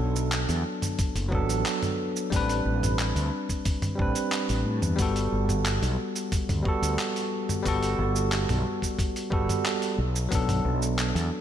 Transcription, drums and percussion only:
0.16 cabasa
0.32 clap, open hi-hat, cabasa
0.49 open hi-hat, cabasa
0.82 mid tom, open hi-hat, cabasa
0.99 kick, open hi-hat, cabasa
1.16 open hi-hat, cabasa
1.32 kick
1.49 open hi-hat, cabasa
1.66 clap, open hi-hat, cabasa
1.82 mid tom, open hi-hat, cabasa
2.16 cabasa
2.32 kick, open hi-hat, cabasa
2.49 open hi-hat, cabasa
2.83 mid tom, open hi-hat, cabasa
2.99 clap, open hi-hat, cabasa
3.16 open hi-hat, cabasa
3.49 kick, open hi-hat, cabasa
3.65 kick, open hi-hat, cabasa
3.82 mid tom, open hi-hat, cabasa
3.99 kick
4.15 open hi-hat, cabasa
4.32 clap, open hi-hat, cabasa
4.49 open hi-hat, cabasa
4.82 mid tom, cabasa
4.99 kick, open hi-hat, cabasa
5.16 open hi-hat, cabasa
5.49 mid tom, cabasa
5.65 clap, open hi-hat, cabasa
5.83 open hi-hat, cabasa
6.16 open hi-hat, cabasa
6.32 kick, open hi-hat, cabasa
6.49 mid tom, open hi-hat, cabasa
6.65 kick
6.83 open hi-hat, cabasa
6.99 clap, open hi-hat, cabasa
7.16 open hi-hat, cabasa
7.49 mid tom, cabasa
7.65 kick, open hi-hat, cabasa
7.83 open hi-hat, cabasa
8.16 cabasa
8.32 clap, open hi-hat, cabasa
8.49 mid tom, open hi-hat, cabasa
8.82 kick, open hi-hat, cabasa
8.99 kick, open hi-hat, cabasa
9.16 open hi-hat, cabasa
9.32 kick
9.49 mid tom, open hi-hat, cabasa
9.65 clap, open hi-hat, cabasa
9.82 open hi-hat, cabasa
10.16 cabasa
10.32 kick, open hi-hat, cabasa
10.49 mid tom, open hi-hat, cabasa
10.82 cabasa
10.99 clap, open hi-hat, cabasa
11.16 open hi-hat, cabasa

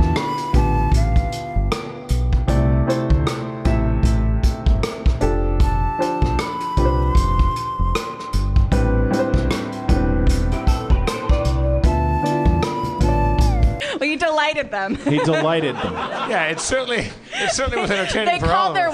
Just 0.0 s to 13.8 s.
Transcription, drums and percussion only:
0.01 cross-stick
0.16 cross-stick, closed hi-hat
0.37 closed hi-hat
0.54 kick, closed hi-hat
0.92 kick, closed hi-hat
1.16 kick, closed hi-hat
1.32 closed hi-hat
1.72 cross-stick, closed hi-hat
2.09 closed hi-hat
2.33 kick
2.48 kick, closed hi-hat
2.90 closed hi-hat
3.10 kick
3.27 cross-stick, closed hi-hat
3.65 kick, closed hi-hat
4.03 kick, closed hi-hat
4.43 kick, closed hi-hat
4.66 kick
4.83 cross-stick, closed hi-hat
5.06 kick, cross-stick
5.21 closed hi-hat
5.60 kick, closed hi-hat
6.02 closed hi-hat
6.22 kick, cross-stick
6.39 cross-stick, closed hi-hat
6.60 closed hi-hat
6.77 kick, closed hi-hat
7.15 kick, closed hi-hat
7.39 kick, closed hi-hat
7.56 closed hi-hat
7.95 cross-stick, closed hi-hat
8.19 cross-stick
8.33 closed hi-hat
8.56 kick
8.72 kick, closed hi-hat
9.13 closed hi-hat
9.34 kick, cross-stick
9.51 cross-stick, closed hi-hat
9.72 closed hi-hat
9.89 kick, closed hi-hat
10.27 kick, closed hi-hat
10.52 closed hi-hat
10.67 kick, closed hi-hat
10.90 kick
11.07 cross-stick, closed hi-hat
11.29 kick, cross-stick
11.45 closed hi-hat
11.84 kick, closed hi-hat, low conga
12.25 closed hi-hat
12.45 kick, high conga
12.61 cross-stick, closed hi-hat, muted conga
12.83 closed hi-hat, muted conga, low conga
12.99 kick, closed hi-hat, high conga
13.39 kick, closed hi-hat
13.62 kick, closed hi-hat, muted conga

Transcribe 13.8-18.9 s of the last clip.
well, you delighted them. He delighted them. Yeah, it certainly, it certainly was entertaining They for all called of their us.